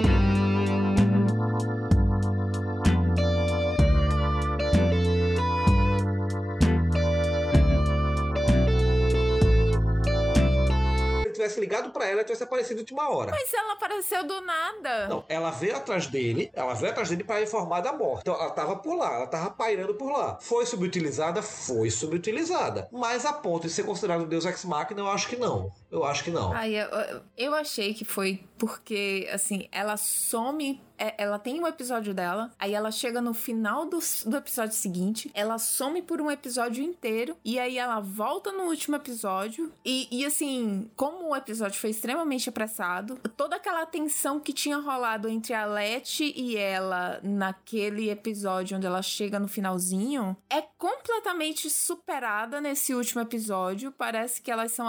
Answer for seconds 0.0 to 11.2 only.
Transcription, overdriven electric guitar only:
X:1
M:12/8
L:1/16
Q:3/8=64
K:G
V:1 name="Overdriven electric guitar"
G,8 z12 d4- | d4- d d2 A3 B4 z6 d4- | d4- d d2 A3 A4 z2 d4 A4 |]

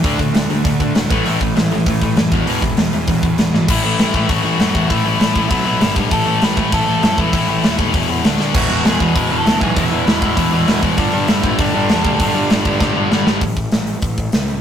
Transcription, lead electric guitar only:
X:1
M:4/4
L:1/16
Q:1/4=197
K:Emix
V:1 name="Lead electric guitar"
z16 | z16 | z16 | [Ee]8 [Ff]8 |
[Ee]8 [Ee]6 z2 | [Aa]4 [Bb]4 [Aa]4 [Aa]2 [Ee]2- | [Ee]6 z8 z2 | [Ff]4 [Gg]4 [Bb]3 [Aa]3 [Gg]2 |
[Ee]12- [Ee]2 z2 | [Dd]4 [Ee]4 [Dd]8- | [Dd]12 z4 | z16 |]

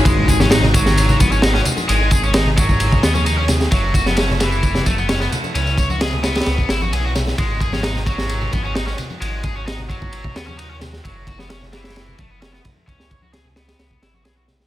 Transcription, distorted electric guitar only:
X:1
M:4/4
L:1/16
Q:1/4=131
K:G#phr
V:1 name="Distorted electric guitar"
G,2 G C D z F,4 B, C D C z2 | G,2 G C D z F,4 B, C D C z2 | F,2 F B, C z E,4 A, B, C B, z2 | C2 c F G z B,4 E F G F z2 |
G,2 G C D z F,4 B, C D C z2 | G,2 G C D z F,4 B, C D C z2 | F,2 F B, C z E,4 A, B, C B, z2 | C2 c F G z B,4 E F G F z2 |]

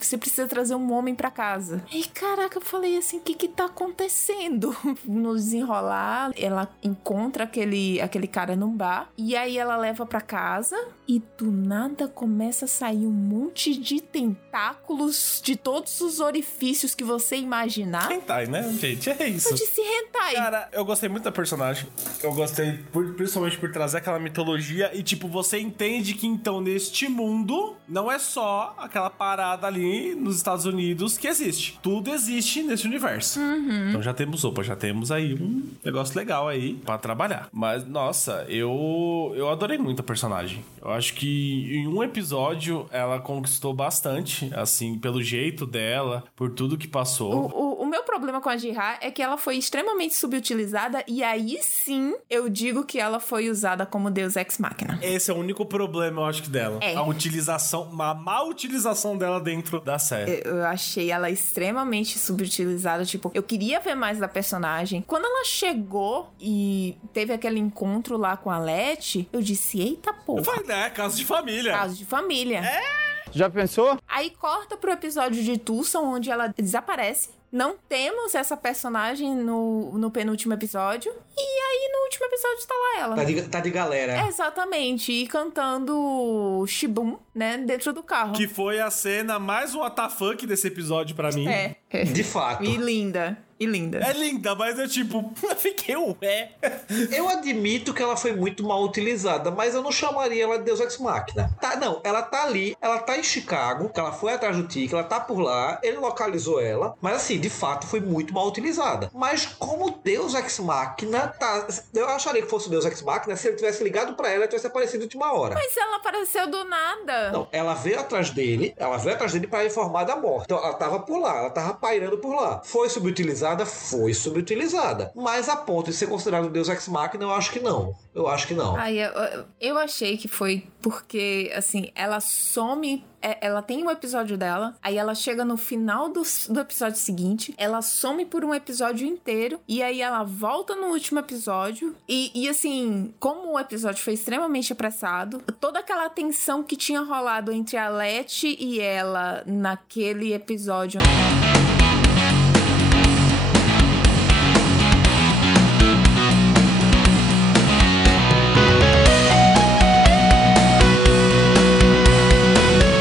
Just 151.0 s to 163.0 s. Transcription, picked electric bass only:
X:1
M:4/4
L:1/16
Q:1/4=120
K:Bmix
V:1 name="Picked electric bass" clef=bass
F,,, B,,, F,,, =D,, F,,, F,,, E,, F,,, F,,, F,, F,,,2 F,,, F,,, F,,, F,,, | F,,, F,,, F,,,2 F,,, A,,, F,,, F,,, F,,, F,,, =D,, F,,, F,,, F,,, C,, F,,, | B,,, E,, B,,, F,, B,,, B,,, A,, B,,, B,,, B,, B,,,2 B,,, B,,, B,,, B,,, | B,,, B,,, B,,,2 B,,, C,, F,,3 B,,,3 C,, B,,, C,,2 |
B,,,2 B,,,2 B,,,2 B,,,2 B,,,2 B,,,2 B,,,4 | B,,,2 B,,,2 B,,,2 B,,,2 B,,,2 B,,,2 D,,,4 |]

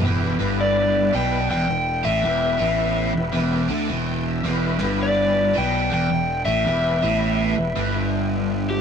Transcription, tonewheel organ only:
X:1
M:4/4
L:1/8
Q:"Swing" 1/4=109
K:Em
V:1 name="Tonewheel organ"
[B,EGB] [B,EGB]4 z3 | [B,EGB] [B,EGB]4 a g e | [B,EGB] [B,EGB]4 z3 | [B,EGB] [B,EGB]4 z3 |]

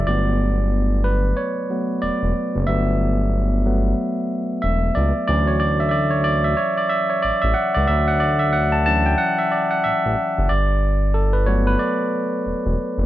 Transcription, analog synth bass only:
X:1
M:4/4
L:1/16
Q:"Swing 16ths" 1/4=92
K:Glyd
V:1 name="Analog synth bass" clef=bass
G,,,8 z4 E,,, E,,, z F,,, | G,,,8 z4 E,,,2 C,, z | D,,8 z4 A,,, A,,, z C,, | D,,8 z4 A,,, A,,, z F,,, |
G,,,8 z4 E,,, E,,, z F,,, |]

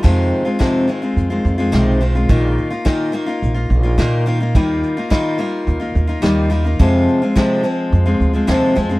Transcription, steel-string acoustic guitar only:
X:1
M:4/4
L:1/16
Q:1/4=107
K:Fm
V:1 name="Steel-string acoustic guitar"
[F,,C,E,A,CF]3 [E,A,CF] [F,,C,E,A,CF]2 [E,A,CF] [E,A,CF]2 [E,A,CF]2 [E,A,CF] [F,,C,E,A,CF]2 [E,A,CF] [E,A,CF] | [B,,E,B,EF]3 [B,EF] [B,,E,B,EF]2 [E,B,EF] [B,EF]2 [B,EF]2 [B,EF] [B,,E,B,EF]2 [E,B,EF] [B,EF] | [E,G,B,EF]3 [B,EF] [E,G,B,EF]2 [G,B,EF]3 [B,EF]2 [B,EF] [E,G,B,EF]2 [G,B,EF] [B,EF] | [F,,C,F,A,CF]3 [F,A,CF] [F,,C,F,A,CF]2 [F,A,CF]3 [F,A,CF]2 [F,A,CF] [F,,C,F,A,CF]2 [F,A,CF] [F,A,CF] |]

